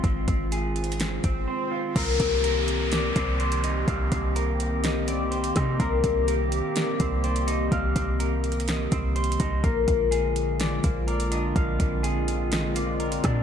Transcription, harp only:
X:1
M:4/4
L:1/8
Q:1/4=125
K:Cm
V:1 name="Harp"
z8 | B2 z2 d c d e | f2 z2 e d3 | B2 z2 d c d e |
f2 z2 e c3 | B2 z2 d c d e | f2 z2 e d3 |]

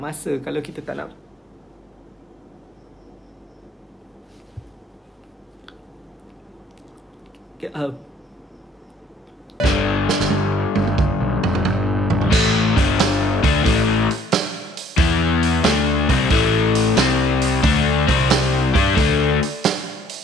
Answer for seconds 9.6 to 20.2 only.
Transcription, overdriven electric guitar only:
X:1
M:4/4
L:1/8
Q:"Swing" 1/4=90
K:Am
V:1 name="Overdriven electric guitar" clef=bass
[G,,D,G,]8 | [A,,E,A,] [G,,D,G,]2 [D,A,D] [A,,E,A,] z3 | [E,B,E]2 [D,A,D] [C,G,C] [A,,E,A,]2 [C,G,C]2 | [D,A,D] [C,G,C]2 [G,DG] [D,A,D] z3 |]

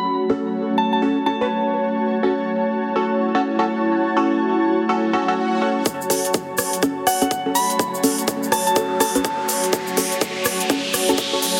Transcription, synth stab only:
X:1
M:4/4
L:1/16
Q:"Swing 16ths" 1/4=124
K:F#m
V:1 name="Synth stab"
z2 [CFA]6 [CFA] z [CFA] [CFB] z4 | z2 [CFA] z4 z [CFA] z2 [CFA] z [CFA] z2 | z2 [CFA]6 [CFA] z [CFA] [CFA] z2 [CFA]2- | [CFA]2 [CFA] z4 z [CFA] z2 [CFA] z [CFA] z2 |
z2 [CFA]6 [CFA] z [CFA] [CFB] z4 | z2 [CFA] z4 z [CFA] z2 [CFA] z [CFA] z2 |]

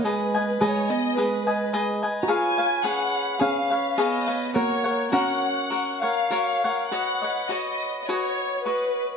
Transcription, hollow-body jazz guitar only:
X:1
M:4/4
L:1/16
Q:1/4=105
K:F#
V:1 name="Hollow-body jazz guitar"
G,4 G,2 B,2 G,6 z3/2 F/2 | E4 C4 C4 B,4 | A,4 C6 z6 | [K:B] z16 |]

